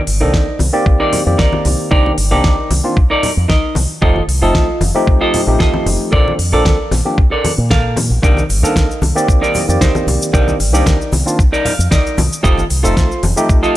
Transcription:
0.07 fingered electric bass G1, open hi-hat
0.20 fingered electric bass C2, tine electric piano D#3 A#3 C4 D4 A4, clean electric guitar D#4 A#4 D5
0.34 kick, snare
0.59 fingered electric bass C2, open hi-hat, high conga
0.73 tine electric piano D#3 A#3 C4 G4 D5
0.86 kick
1.00 clean electric guitar D#4 A#4 D5
1.13 open hi-hat, low conga
1.25 fingered electric bass F2, tine electric piano D#3 A#3 C4 G4 D5
1.38 clean electric guitar D#4 A#4 D5, kick, snare
1.53 high conga
1.65 fingered electric bass C2, open hi-hat, low conga
1.91 fingered electric bass C2, tine electric piano D#3 A#3 C4 D4 G4, clean electric guitar D#4 A#4 D5, kick
2.06 high conga
2.17 fingered electric bass G1, open hi-hat
2.31 fingered electric bass C2, tine electric piano D#3 A#3 C4 D4 G4, clean electric guitar D#4 A#4 D5
2.44 kick, snare
2.70 fingered electric bass C2, open hi-hat, high conga
2.83 tine electric piano D#3 A#3 C4 D4 F4
2.97 kick
3.10 clean electric guitar D#4 A#4 D5
3.23 open hi-hat, low conga
3.37 fingered electric bass F2
3.48 clean electric guitar D#4 A#4 D#5, kick, snare
3.75 fingered electric bass C2, open hi-hat, high conga, low conga
4.01 fingered electric bass F1, tine electric piano F3 A3 C4 D#4 G4, clean electric guitar F4 A4 D#5, kick
4.16 high conga
4.28 fingered electric bass C2, open hi-hat
4.42 fingered electric bass F1, tine electric piano F3 A3 C4 D#4 A4, clean electric guitar F4 A4 D#5
4.55 kick, snare
4.80 fingered electric bass F1, open hi-hat, high conga
4.95 tine electric piano F3 A3 C4 D#4 G4
5.07 kick
5.21 clean electric guitar F4 A4 D#5
5.34 open hi-hat, low conga
5.46 fingered electric bass A1, tine electric piano F3 A3 C4 D#4 G4
5.59 clean electric guitar F4 A4 D#5, kick, snare
5.74 high conga
5.86 fingered electric bass F1, open hi-hat, low conga
6.12 fingered electric bass A#1, tine electric piano F3 A#3 C4 D4 A4, clean electric guitar A4 A#4 D5, kick
6.28 high conga
6.38 fingered electric bass F2, open hi-hat
6.52 fingered electric bass A#1, tine electric piano F3 A#3 C4 D4 A4, clean electric guitar A4 A#4 D5
6.65 kick, snare
6.91 fingered electric bass A#1, snare, open hi-hat, high conga
7.05 tine electric piano F3 A#3 C4 D4 G4
7.18 kick
7.31 clean electric guitar A4 A#4 D5
7.44 open hi-hat, high conga, low conga
7.58 fingered electric bass A#2
7.70 clean electric guitar A4 A#4 F5, kick, snare
7.96 open hi-hat, high conga, low conga
8.10 fingered electric bass A#1
8.22 fingered electric bass C2, tine electric piano D#3 A#3 C4 D4 G4, clean electric guitar D#4 A#4 D5, kick, cabasa, shaker
8.37 high conga, shaker
8.49 fingered electric bass G1, open hi-hat, cabasa
8.63 fingered electric bass C2, tine electric piano D#3 A#3 C4 D4 A4, clean electric guitar D#4 A#4 F5, cabasa, shaker
8.76 kick, snare, cabasa, shaker
8.91 shaker
9.01 fingered electric bass C2, open hi-hat, high conga, cabasa
9.15 tine electric piano D#3 A#3 C4 G4 D5, cabasa, shaker
9.28 kick, cabasa, shaker
9.41 clean electric guitar D#4 A#4 D5, shaker
9.54 open hi-hat, low conga, cabasa
9.68 fingered electric bass F2, tine electric piano D#3 A#3 C4 G4 D5, cabasa, shaker
9.81 clean electric guitar D#4 A#4 C5, kick, snare, cabasa, shaker
9.95 high conga, shaker
10.07 fingered electric bass C2, open hi-hat, low conga, cabasa
10.22 cabasa, shaker
10.33 fingered electric bass C2, tine electric piano D#3 A#3 C4 D4 G4, clean electric guitar D#4 A#4 D5, kick, cabasa, shaker
10.48 high conga, shaker
10.59 fingered electric bass G1, open hi-hat, cabasa
10.73 fingered electric bass C2, tine electric piano D#3 A#3 C4 D4 G4, clean electric guitar D#4 A#4 D5, cabasa, shaker
10.86 kick, snare, cabasa, shaker
11.02 shaker
11.12 fingered electric bass C2, open hi-hat, high conga, cabasa
11.26 tine electric piano D#3 A#3 C4 D4 F4, cabasa, shaker
11.39 kick, cabasa, shaker
11.52 clean electric guitar D#4 A#4 D5, shaker
11.65 clean electric guitar F5, open hi-hat, low conga, cabasa
11.79 fingered electric bass F2, cabasa, shaker
11.91 clean electric guitar D#4 A#4 D5 D#5, kick, snare, cabasa, shaker
12.07 shaker
12.18 fingered electric bass C2, open hi-hat, high conga, low conga, cabasa
12.32 cabasa, shaker
12.43 fingered electric bass F1, tine electric piano F3 A3 C4 D#4 G4, clean electric guitar F4 A4 D#5, kick, cabasa, shaker
12.58 high conga, shaker
12.70 fingered electric bass C2, open hi-hat, cabasa
12.83 fingered electric bass F1, tine electric piano F3 A3 C4 D#4 A4, clean electric guitar F4 A4 C5, cabasa, shaker
12.97 kick, snare, cabasa, shaker
13.12 shaker
13.23 fingered electric bass F1, open hi-hat, high conga, cabasa
13.36 tine electric piano F3 A3 C4 D#4 G4, cabasa, shaker
13.49 kick, cabasa, shaker
13.63 clean electric guitar F4 A4 D#5, shaker

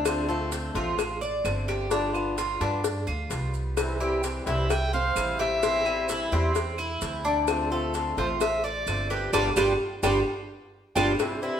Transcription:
Already playing: upright bass D2, cuban tres D4
0.05 steel-string acoustic guitar D3 A3 C4 F4, cowbell, claves, maracas
0.28 steel-string acoustic guitar A3 C4 F4, cuban tres A4, maracas
0.51 steel-string acoustic guitar D3 A3 C4 F4, cowbell, maracas
0.74 upright bass A1, steel-string acoustic guitar A3 C4 F4, cuban tres F4, cowbell, maracas
0.98 muted steel-string acoustic guitar stroke, cowbell, claves, maracas
1.21 cuban tres D5, maracas
1.44 upright bass G1, steel-string acoustic guitar D3 A3 C4 F4, cowbell, claves, maracas
1.68 cuban tres G4, cowbell, maracas
1.90 steel-string acoustic guitar G3 B3 F4, cuban tres D4, cowbell, maracas
2.13 steel-string acoustic guitar B3 F4, claves, maracas
2.36 steel-string acoustic guitar G3 B3 F4, cuban tres F4, cowbell, maracas
2.60 upright bass G2, steel-string acoustic guitar B3 F4, cuban tres D4, cowbell, maracas
2.83 muted steel-string acoustic guitar stroke, cowbell, maracas
3.07 upright bass D2, cuban tres F4, claves, maracas
3.30 upright bass C2, steel-string acoustic guitar G3 B3 F4, cowbell, maracas
3.54 maracas
3.77 steel-string acoustic guitar C3 E3 G3 C4 E4, cowbell, claves, maracas
4.00 steel-string acoustic guitar E3 G3 C4 E4, cuban tres G4, maracas
4.23 steel-string acoustic guitar E3 G3 C4 E4, cowbell, maracas
4.46 upright bass C2, steel-string acoustic guitar E3 G3 C4 E4, cuban tres E4, nylon-string guitar C5, clarinet E5, cowbell, maracas
4.69 nylon-string guitar E5, clarinet G5, muted steel-string acoustic guitar stroke, cowbell, claves, maracas
4.93 cuban tres C5, nylon-string guitar C5, clarinet F5, maracas
5.15 upright bass A1, steel-string acoustic guitar E3 G3 C4 E4, cowbell, claves, maracas
5.39 cuban tres G4, nylon-string guitar C5, clarinet E5, cowbell, maracas
5.62 steel-string acoustic guitar E3 G3 C4 E4, cuban tres C4, cowbell, maracas
5.85 steel-string acoustic guitar G3 C4 E4, claves, maracas
6.08 steel-string acoustic guitar E3 G3 C4 E4, cuban tres E4, cowbell, maracas
6.32 upright bass E2, steel-string acoustic guitar G3 C4 E4, cuban tres C4, cowbell, maracas
6.55 muted steel-string acoustic guitar stroke, cowbell, maracas
6.78 cuban tres E4, claves, maracas
7.01 upright bass D2, steel-string acoustic guitar E3 G3 C4 E4, cowbell, maracas
7.24 cuban tres D4, maracas
7.47 steel-string acoustic guitar D3 A3 C4 F4, cowbell, claves, maracas
7.71 steel-string acoustic guitar A3 C4 F4, cuban tres A4, maracas
7.94 steel-string acoustic guitar D3 A3 C4 F4, cowbell, maracas
8.17 upright bass A1, steel-string acoustic guitar A3 C4 F4, cuban tres F4, nylon-string guitar A4, clarinet C5, cowbell, maracas
8.40 nylon-string guitar C5, clarinet E5, muted steel-string acoustic guitar stroke, cowbell, claves, maracas
8.63 nylon-string guitar A4, cuban tres D5, clarinet D5, maracas
8.86 upright bass G1, steel-string acoustic guitar D3 A3 C4 F4, cowbell, claves, maracas
9.10 cuban tres G4, nylon-string guitar G4, clarinet B4, cowbell, maracas
9.33 upright bass G1, steel-string acoustic guitar G3 B3 D4, cuban tres D4 F4 G4, nylon-string guitar F4 G4 B4, clarinet D5, cowbell, claves, maracas
9.56 upright bass G1, steel-string acoustic guitar G3 B3 D4, cuban tres D4 F4 G4, nylon-string guitar F4 G4 B4, clarinet D5, cowbell, claves, maracas
10.03 upright bass G1, steel-string acoustic guitar G3 B3 D4, cuban tres D4 F4 G4, nylon-string guitar F4 G4 B4, clarinet D5, cowbell, claves, maracas
10.96 upright bass G1, steel-string acoustic guitar G3 B3 D4, cuban tres D4 F4 G4, nylon-string guitar F4 G4 B4, clarinet D5, cowbell, claves, maracas
11.19 steel-string acoustic guitar C3 E3 G3 C4 E4, cowbell, claves, maracas
11.42 steel-string acoustic guitar E3 G3 C4 E4, cuban tres E4, maracas

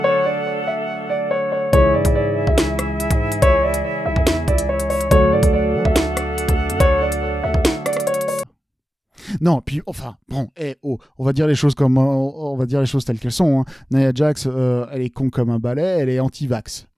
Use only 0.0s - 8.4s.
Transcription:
Already playing: synth keys D3 F#3 A3 F#4 A4, flute section D4 A4 F#5
0.04 grand piano C#5
0.25 grand piano D5
0.67 grand piano E5
1.10 grand piano D5
1.31 grand piano C#5
1.52 grand piano C#5
1.72 808-style bass C#2, synth keys C#3 E3 G#3 E4 G#4, flute section E4 G#4 E5, grand piano C#5, kick, closed hi-hat
1.94 808-style bass G#2, grand piano D5
2.05 808-style bass G#2, kick, closed hi-hat
2.15 grand piano D5
2.47 808-style bass C#2, grand piano E5, kick
2.58 snare, closed hi-hat
2.79 cross-stick, closed hi-hat
3.00 closed hi-hat
3.11 808-style bass G#2, kick, closed hi-hat
3.32 closed hi-hat
3.42 808-style bass C#2, grand piano C#5, kick, closed hi-hat
3.63 grand piano D5
3.74 closed hi-hat
4.06 808-style bass B1, grand piano E5
4.16 808-style bass E2, kick
4.27 snare, closed hi-hat
4.48 808-style bass C#2, grand piano D5, kick, closed hi-hat
4.58 closed hi-hat
4.69 grand piano C#5
4.80 closed hi-hat
4.90 grand piano C#5, open hi-hat
5.01 closed hi-hat
5.10 808-style bass D2, synth keys D3 F#3 A3 F#4 A4, flute section D4 A4 F#5, grand piano C#5, kick, closed hi-hat
5.32 808-style bass A2, grand piano D5
5.43 808-style bass D2, kick, closed hi-hat
5.53 grand piano D5
5.75 808-style bass F#3
5.85 808-style bass D2, grand piano E5, kick
5.96 snare, closed hi-hat
6.17 cross-stick, closed hi-hat
6.38 closed hi-hat
6.49 808-style bass D2, kick, closed hi-hat
6.70 808-style bass F#2, closed hi-hat
6.80 808-style bass D2, grand piano C#5, kick, closed hi-hat
7.01 grand piano D5
7.12 closed hi-hat
7.43 808-style bass D2, grand piano E5
7.54 808-style bass D2, kick
7.65 snare, closed hi-hat
7.86 grand piano D5, cross-stick, closed hi-hat
7.93 cross-stick, closed hi-hat
8.00 closed hi-hat
8.07 grand piano C#5, closed hi-hat
8.14 closed hi-hat
8.21 closed hi-hat
8.28 grand piano C#5, open hi-hat
8.39 closed hi-hat

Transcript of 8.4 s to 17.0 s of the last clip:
Euh, Non, puis enfin, bon, eh, oh, on va dire les choses comme on, on va dire les choses telles qu'elles sont. Hein. Nia Jax, euh, elle est con comme un balai, elle est anti-vax.